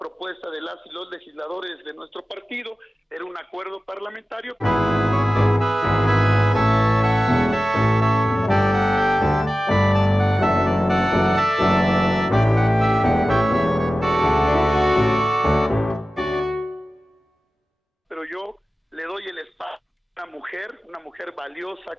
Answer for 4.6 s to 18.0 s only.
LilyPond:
<<
  \new Staff \with { instrumentName = "Bandoneon" } { \time 4/4 \key d \major \tempo 4 = 125 << { b'4 cis''8 d''8 e''4 gis''4 | a''4 fis''4 e''4 e''8. r16 | d''8 fis''8 g''8 a''8 g''8 b''8 a''8 fis''8 | e''8 d''8 fis''4 a''2 |
d''8 fis''8 e''8 fis''8 g''8 e''8 cis''8 d''8~ | d''2. r4 | d''8 r2. r8 | } \\ { <e' gis'>2 <gis' b'>4 <b' e''>4 | <cis'' e''>4 <a' cis''>4 <a' cis''>4 <a' cis''>4 | <g' a'>2 d''2 | a'4 <a' d''>4 <d'' e''>2 |
g'2 <cis'' e''>4. <fis' a'>8~ | <fis' a'>2. r4 | r1 | } >> }
  \new Staff \with { instrumentName = "Cello" } { \time 4/4 \key d \major r1 | r1 | r1 | r1 |
r1 | \tuplet 3/2 { r8. d'16 e'8 } fis'4 r2 | fis'8 r2. r8 | }
  \new Staff \with { instrumentName = "Grand piano" } { \clef bass \time 4/4 \key d \major << { <gis,, gis, e gis b gis'>4. <gis,, gis, e gis b gis'>8 r8 <gis,, gis, e gis b gis'>4. | <a,, a, e a cis' a'>4. <e,, e, e a cis' a'>8 r8 <a,, a, e a cis' a'>4. | <g,, g, g a d' a'>4. <d, d g a d' a'>8 r8 <g,, g, g a d' a'>4. | <fis, e fis a d' fis'>4. <fis, e fis a d' fis'>8 r8 <fis, e fis a d' fis'>4. |
<a,, a, e a d' g'>4. <e,, e, e a d' g'>8 <a,, a, e a cis' g'>8 <e,, e, e a cis' g'>4. | <d, cis d a fis'>4. <a,, a, d a cis' fis'>8 r8 <d, d a cis' fis'>8 <a,, a, e a cis' g'>8 r8 | <d, cis' d' fis'>8 r2. r8 | } \\ { r1 | r2. r8 r32 e,32 f,32 fis,32 | r1 | r1 |
r1 | r1 | r1 | } >> }
  \new Staff \with { instrumentName = "Double bass" } { \clef bass \time 4/4 \key d \major gis,,4. gis,,8 r8 gis,,4. | a,,4. e,,8 r8 a,,4 f,,8 | g,,4. d,8 r8 g,,4. | fis,,4. fis,,8 r8 fis,,4. |
a,,4. e,,8 a,,8 e,,4. | d,4. a,,8 r8 d,8 a,,8 r8 | d,8 r2. r8 | }
>>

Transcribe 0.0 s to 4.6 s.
propuesta de las y los legisladores de nuestro partido, era un acuerdo parlamentario,